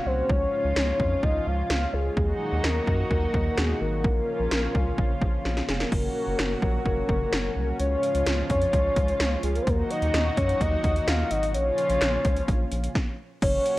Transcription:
0.00 0.28 A#2 medium
0.00 2.13 C#3 medium
0.00 0.28 F#3 medium
0.00 2.13 C#4 medium
0.00 0.28 F#4 medium
0.06 0.22 C2 medium
0.06 0.31 C5 loud
0.29 0.46 C#2 loud
0.29 2.15 G#2 medium
0.29 2.15 F3 medium
0.29 2.15 F4 medium
0.29 0.76 C#5 loud
0.29 kick loud
0.65 0.73 C#2 loud
0.76 0.93 C#2 loud
0.76 1.25 C#5 loud
0.76 snare loud
1.00 1.16 F2 medium
1.00 kick medium
1.23 1.40 C#2 loud
1.23 1.48 D#5 loud
1.23 kick medium
1.47 1.63 C#2 loud
1.47 1.95 F5 loud
1.70 1.87 C#2 loud
1.70 snare loud
1.93 2.10 C#2 medium
1.93 2.65 G#4 loud
2.17 2.33 D#2 loud
2.17 5.88 A#2 medium
2.17 4.03 D#3 medium
2.17 4.03 F#3 medium
2.17 4.03 D#4 medium
2.17 4.03 F#4 medium
2.17 kick loud
2.52 2.60 D#2 loud
2.64 2.80 D#2 medium
2.64 3.10 A#4 loud
2.64 snare loud
2.87 3.04 F#2 medium
2.87 kick medium
3.11 3.27 D#2 loud
3.11 3.52 A#4 loud
3.11 kick medium
3.34 3.50 D#2 loud
3.34 kick medium
3.52 3.59 A#4 medium
3.58 3.74 D#2 loud
3.58 3.81 G#4 medium
3.58 snare loud
3.81 4.06 G#1 medium
3.81 5.41 A#4 loud
4.04 4.21 A#1 loud
4.04 5.90 C#3 medium
4.04 5.90 F3 medium
4.04 5.90 C#4 medium
4.04 5.90 F4 medium
4.04 kick loud
4.40 4.48 A#1 loud
4.51 4.68 A#1 loud
4.51 snare loud
4.75 4.91 C#2 medium
4.75 kick loud
4.98 5.15 A#1 loud
4.98 kick medium
5.21 5.38 A#1 loud
5.21 kick medium
5.45 5.62 A#1 loud
5.45 snare medium
5.57 snare medium
5.69 5.85 F1 medium
5.69 5.74 G#4 medium
5.69 snare medium
5.80 6.82 A#4 medium
5.80 snare medium
5.92 6.08 F#1 loud
5.92 7.78 A#2 medium
5.92 9.63 C#3 medium
5.92 7.78 F#3 medium
5.92 9.63 C#4 medium
5.92 7.78 F#4 medium
5.92 kick loud
5.92 crash medium
6.27 6.35 F#1 medium
6.39 6.55 F#1 medium
6.39 snare loud
6.62 6.79 A#1 medium
6.62 kick medium
6.86 7.02 F#1 loud
6.86 7.76 A#4 loud
6.86 kick medium
7.09 7.25 F#1 medium
7.09 kick medium
7.33 7.49 F#1 loud
7.33 snare loud
7.56 7.73 C2 medium
7.79 7.96 C#2 loud
7.79 9.65 G#2 medium
7.79 9.65 F3 medium
7.79 9.65 F4 medium
7.79 8.46 C#5 loud
7.79 closed hi-hat medium
8.03 closed hi-hat medium
8.15 8.23 C#2 loud
8.15 closed hi-hat soft
8.26 8.43 C#2 loud
8.26 snare loud
8.26 closed hi-hat medium
8.50 8.66 F2 medium
8.50 9.40 C#5 loud
8.50 kick medium
8.50 closed hi-hat medium
8.62 closed hi-hat medium
8.73 8.90 C#2 loud
8.73 kick medium
8.73 closed hi-hat medium
8.96 9.13 C#2 loud
8.96 kick medium
8.96 closed hi-hat medium
9.08 closed hi-hat soft
9.20 9.37 C#2 loud
9.20 snare loud
9.20 closed hi-hat medium
9.43 9.60 C#2 medium
9.43 9.57 G#4 medium
9.43 closed hi-hat medium
9.55 9.64 A#4 loud
9.55 closed hi-hat soft
9.62 9.71 C5 medium
9.67 9.83 D#2 loud
9.67 11.53 A#2 medium
9.67 11.53 D#3 medium
9.67 11.53 F#3 medium
9.67 11.53 D#4 medium
9.67 11.53 F#4 medium
9.67 9.92 A#4 loud
9.67 kick loud
9.67 closed hi-hat medium
9.90 10.37 D#5 loud
9.90 closed hi-hat medium
10.02 10.10 D#2 loud
10.02 closed hi-hat medium
10.14 10.30 D#2 loud
10.14 snare loud
10.14 closed hi-hat medium
10.37 10.54 F#2 medium
10.37 10.62 C#5 loud
10.37 kick loud
10.37 closed hi-hat medium
10.49 closed hi-hat medium
10.61 10.77 D#2 loud
10.61 11.09 D#5 loud
10.61 kick medium
10.61 closed hi-hat medium
10.84 11.01 D#2 loud
10.84 kick loud
10.84 closed hi-hat medium
10.96 closed hi-hat soft
11.07 11.24 D#2 loud
11.07 11.32 F5 loud
11.07 snare loud
11.07 closed hi-hat medium
11.31 11.56 G#1 loud
11.31 11.54 D#5 loud
11.31 closed hi-hat medium
11.43 closed hi-hat soft
11.54 11.71 A#1 loud
11.54 12.94 A#2 medium
11.54 12.94 C#3 medium
11.54 12.94 F3 medium
11.54 12.94 C#4 medium
11.54 12.94 F4 medium
11.54 12.91 C#5 loud
11.54 closed hi-hat medium
11.78 closed hi-hat medium
11.90 11.98 A#1 loud
11.90 closed hi-hat medium
12.01 12.18 A#1 loud
12.01 snare loud
12.01 clap medium
12.01 closed hi-hat medium
12.25 12.41 C#2 medium
12.25 kick loud
12.25 closed hi-hat medium
12.36 closed hi-hat medium
12.48 12.65 A#1 loud
12.48 kick medium
12.48 closed hi-hat medium
12.71 12.88 A#1 loud
12.71 closed hi-hat medium
12.84 closed hi-hat soft
12.95 kick loud
12.95 snare medium
13.42 13.58 F#1 loud
13.42 13.78 A#2 medium
13.42 13.78 C#3 medium
13.42 13.78 F#3 medium
13.42 13.78 C#4 medium
13.42 13.78 F#4 medium
13.42 13.78 C#5 loud
13.42 kick loud
13.42 closed hi-hat medium
13.42 crash loud
13.65 closed hi-hat medium

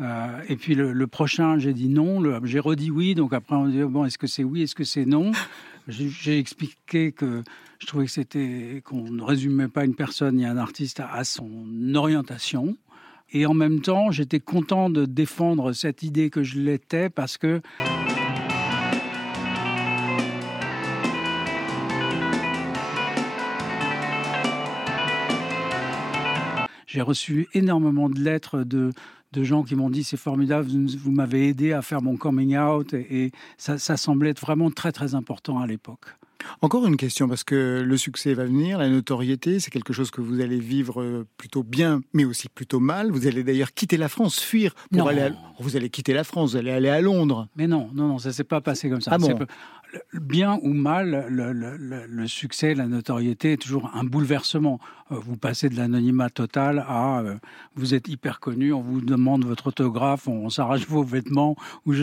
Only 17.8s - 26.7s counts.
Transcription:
17.80 18.47 C3 medium
17.80 18.48 E3 medium
17.80 18.50 A3 loud
17.80 18.48 C4 loud
17.80 18.48 E4 loud
17.85 18.05 E2 medium
17.85 17.96 C5 medium
17.85 kick medium
17.85 ride medium
17.96 18.06 B4 medium
18.06 18.26 D2 medium
18.06 18.17 A4 medium
18.06 snare medium
18.17 18.28 B4 medium
18.22 mid tom medium
18.28 18.47 C2 medium
18.28 18.38 G4 medium
18.36 18.49 F#4 medium
18.36 floor tom loud
18.49 18.70 B1 medium
18.49 20.61 B2 loud
18.49 20.61 F#3 loud
18.49 20.62 B3 loud
18.49 20.62 D4 medium
18.49 20.62 F#4 loud
18.49 18.70 A4 medium
18.49 kick loud
18.49 crash loud
18.70 18.90 B1 loud
18.70 18.81 B4 medium
18.70 ride medium
18.81 18.92 F#4 medium
18.92 19.12 A4 medium
18.92 snare loud
18.92 ride loud
19.12 19.34 B4 medium
19.12 ride medium
19.35 19.54 F#2 medium
19.35 kick loud
19.35 snare soft
19.35 ride loud
19.46 19.55 F#4 medium
19.55 20.37 B2 medium
19.55 19.65 A4 medium
19.55 kick medium
19.55 ride medium
19.65 19.76 G4 medium
19.76 19.86 F#4 medium
19.76 ride loud
19.87 20.07 A4 medium
19.98 ride medium
20.08 20.18 C5 medium
20.18 20.40 D5 medium
20.18 snare loud
20.18 ride loud
20.40 20.62 B4 medium
20.40 ride medium
20.61 20.82 C2 medium
20.61 22.73 C3 medium
20.61 22.74 E3 loud
20.61 22.74 A3 loud
20.61 22.75 C4 loud
20.61 22.74 E4 loud
20.61 20.71 G4 medium
20.61 kick loud
20.61 ride loud
20.71 20.81 A4 medium
20.82 21.03 C2 medium
20.82 21.04 A4 medium
20.82 snare soft
20.82 ride medium
21.03 21.44 E2 loud
21.03 21.14 C5 medium
21.03 snare loud
21.03 ride loud
21.14 21.23 B4 medium
21.24 21.45 B4 medium
21.24 ride medium
21.46 21.67 G1 medium
21.46 21.57 E4 medium
21.46 kick loud
21.46 snare soft
21.46 ride loud
21.57 21.79 G4 medium
21.68 21.88 C2 medium
21.68 kick medium
21.68 snare soft
21.68 ride medium
21.90 22.10 C3 medium
21.90 22.01 A4 medium
21.90 kick loud
21.90 snare soft
21.90 ride loud
22.01 22.11 B4 medium
22.11 22.71 E2 medium
22.11 22.21 C5 medium
22.11 kick medium
22.11 ride medium
22.22 22.32 B4 medium
22.33 22.43 A4 medium
22.33 snare loud
22.33 ride loud
22.43 22.54 B4 medium
22.54 22.64 G4 medium
22.54 snare soft
22.54 ride medium
22.64 22.75 F#4 medium
22.74 22.95 D2 medium
22.74 24.85 D3 loud
22.74 24.86 A3 loud
22.74 24.86 C4 loud
22.74 24.89 F#4 loud
22.74 22.96 A4 medium
22.74 kick loud
22.74 crash loud
22.95 23.16 D2 loud
22.95 23.07 B4 medium
22.95 ride medium
23.07 23.17 F#4 medium
23.17 23.38 A4 medium
23.17 snare loud
23.17 ride loud
23.38 23.60 B4 medium
23.38 snare soft
23.38 ride medium
23.60 23.80 A1 medium
23.60 kick loud
23.60 ride loud
23.70 23.81 F#4 medium
23.81 24.62 D3 loud
23.81 23.91 A4 medium
23.81 kick medium
23.81 snare soft
23.81 ride medium
23.91 24.02 G4 medium
24.02 24.13 F#4 medium
24.02 ride loud
24.13 24.34 A4 medium
24.24 snare soft
24.24 ride medium
24.34 24.44 C5 medium
24.44 24.65 D5 medium
24.44 snare loud
24.44 ride loud
24.65 24.87 B4 medium
24.65 ride medium
24.86 25.07 D2 medium
24.86 26.66 D3 loud
24.86 26.66 A3 loud
24.86 26.66 C4 medium
24.86 26.66 F#4 loud
24.86 24.97 A4 medium
24.86 kick loud
24.86 ride medium
24.98 25.07 B4 medium
25.07 25.27 D2 medium
25.07 25.28 B4 medium
25.07 ride medium
25.29 25.69 A1 loud
25.29 25.40 D5 medium
25.29 snare loud
25.29 ride loud
25.40 25.50 C5 medium
25.50 25.72 C5 medium
25.50 ride medium
25.71 25.92 C2 medium
25.71 25.81 F#4 medium
25.71 kick loud
25.71 ride loud
25.82 26.03 G4 medium
25.93 26.13 D2 medium
25.93 kick medium
25.93 ride medium
26.14 26.34 D3 medium
26.14 26.25 A4 medium
26.14 kick loud
26.14 ride loud
26.25 26.36 B4 medium
26.35 26.56 A1 medium
26.35 26.46 C5 medium
26.35 kick medium
26.35 ride medium
26.46 26.57 B4 medium
26.57 26.66 B1 medium
26.57 26.66 A4 medium
26.57 kick medium

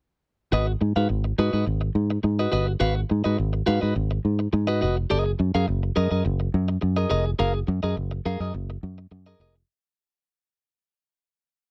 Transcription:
0.52 0.74 G#1 loud
0.52 0.71 F#4 medium
0.52 0.67 B4 medium
0.52 0.66 D#5 loud
0.67 muted clean electric guitar stroke soft
0.81 0.93 G#2 medium
0.81 muted clean electric guitar stroke soft
0.96 1.06 G#2 medium
0.96 1.08 F#4 soft
0.96 1.08 B4 medium
0.96 1.09 F5 medium
1.09 1.32 G#1 medium
1.09 muted clean electric guitar stroke soft
1.24 muted clean electric guitar stroke soft
1.38 1.50 G#2 medium
1.38 1.53 F#4 medium
1.38 1.52 B4 medium
1.38 1.52 D#5 medium
1.53 1.64 G#2 medium
1.53 1.65 F#4 medium
1.53 1.65 B4 medium
1.53 1.65 D#5 medium
1.66 1.89 G#1 loud
1.66 muted clean electric guitar stroke soft
1.81 muted clean electric guitar stroke soft
1.95 2.17 G#2 loud
2.10 muted clean electric guitar stroke medium
2.23 2.46 G#2 loud
2.23 muted clean electric guitar stroke soft
2.39 2.50 F#4 soft
2.39 2.51 B4 soft
2.39 2.52 D#5 medium
2.52 2.75 G1 medium
2.52 2.71 F#4 medium
2.52 2.67 B4 medium
2.52 2.66 D#5 loud
2.67 muted clean electric guitar stroke soft
2.80 3.03 G#1 loud
2.80 3.00 F#4 medium
2.80 2.95 B4 medium
2.80 2.95 F5 loud
2.95 muted clean electric guitar stroke soft
3.10 3.22 G#2 loud
3.10 muted clean electric guitar stroke soft
3.24 3.36 G#2 medium
3.24 3.37 F#4 medium
3.24 3.37 B4 medium
3.24 3.37 D#5 medium
3.38 3.61 G#1 medium
3.38 muted clean electric guitar stroke soft
3.53 muted clean electric guitar stroke soft
3.66 3.79 G#2 loud
3.66 3.82 F#4 medium
3.66 3.81 B4 medium
3.66 3.81 F5 medium
3.81 3.93 G#2 medium
3.81 3.94 F#4 medium
3.81 3.94 B4 medium
3.81 3.95 D#5 medium
3.95 4.18 G#1 loud
3.95 muted clean electric guitar stroke soft
4.11 muted clean electric guitar stroke soft
4.25 4.47 G#2 medium
4.39 muted clean electric guitar stroke soft
4.53 4.84 G#2 medium
4.53 muted clean electric guitar stroke medium
4.67 4.80 F#4 medium
4.67 4.81 B4 medium
4.67 4.81 D#5 medium
4.81 5.04 F1 medium
4.81 4.97 F#4 medium
4.81 4.96 B4 medium
4.81 4.96 D#5 medium
4.97 muted clean electric guitar stroke soft
5.10 5.33 F#1 medium
5.10 5.30 G#4 loud
5.10 5.25 A#4 medium
5.10 5.24 D#5 loud
5.25 muted clean electric guitar stroke soft
5.39 5.51 F#2 loud
5.39 muted clean electric guitar stroke soft
5.55 5.65 F#2 medium
5.55 5.66 G#4 medium
5.55 5.66 A#4 medium
5.55 5.67 F5 medium
5.67 5.90 F#1 loud
5.67 muted clean electric guitar stroke soft
5.83 muted clean electric guitar stroke soft
5.96 6.08 F#2 medium
5.96 6.10 G#4 medium
5.96 6.10 A#4 medium
5.96 6.09 D#5 medium
6.11 6.22 F#2 medium
6.11 6.23 G#4 medium
6.11 6.24 A#4 medium
6.11 6.24 D#5 medium
6.25 6.47 F#1 loud
6.25 muted clean electric guitar stroke soft
6.40 muted clean electric guitar stroke soft
6.54 6.76 F#2 loud
6.68 muted clean electric guitar stroke soft
6.81 7.05 F#2 medium
6.81 muted clean electric guitar stroke soft
6.96 7.08 G#4 soft
6.96 7.09 A#4 medium
6.96 7.10 D#5 medium
7.10 7.33 F1 medium
7.10 7.30 G#4 medium
7.10 7.25 A#4 medium
7.10 7.24 D#5 loud
7.26 muted clean electric guitar stroke soft
7.39 7.62 F#1 medium
7.39 7.58 G#4 medium
7.39 7.54 A#4 loud
7.39 7.54 F5 loud
7.54 muted clean electric guitar stroke soft
7.67 7.80 F#2 loud
7.67 muted clean electric guitar stroke soft
7.83 7.94 F#2 loud
7.83 7.96 G#4 medium
7.83 7.96 A#4 medium
7.83 7.96 D#5 medium
7.97 8.19 F#1 medium
7.97 muted clean electric guitar stroke soft
8.11 muted clean electric guitar stroke medium
8.25 8.37 F#2 loud
8.25 8.41 G#4 medium
8.25 8.40 A#4 medium
8.25 8.40 F5 medium
8.40 8.51 F#2 medium
8.40 8.53 G#4 soft
8.40 8.54 A#4 soft
8.40 8.54 D#5 medium
8.54 8.76 F#1 loud
8.54 muted clean electric guitar stroke soft
8.70 muted clean electric guitar stroke soft
8.83 9.05 F#2 medium
8.98 muted clean electric guitar stroke soft
9.11 9.34 F#2 medium
9.11 muted clean electric guitar stroke soft
9.26 9.39 G#4 medium
9.26 9.40 A#4 medium
9.26 9.40 D#5 medium
9.40 9.62 F1 medium
9.40 9.56 G#4 medium
9.40 9.55 A#4 medium
9.40 9.54 D#5 medium
9.56 muted clean electric guitar stroke soft

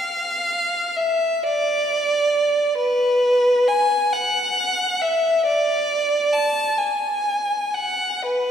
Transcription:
0.00 0.99 F5 medium
0.97 1.43 E5 medium
1.43 2.78 D5 medium
2.77 3.67 B4 loud
3.68 4.13 G#5 medium
4.13 5.03 F#5 medium
5.01 5.47 E5 medium
5.46 6.31 D5 medium
6.33 6.78 A5 medium
6.78 7.75 G#5 medium
7.74 8.26 F#5 medium
8.25 8.51 B4 medium

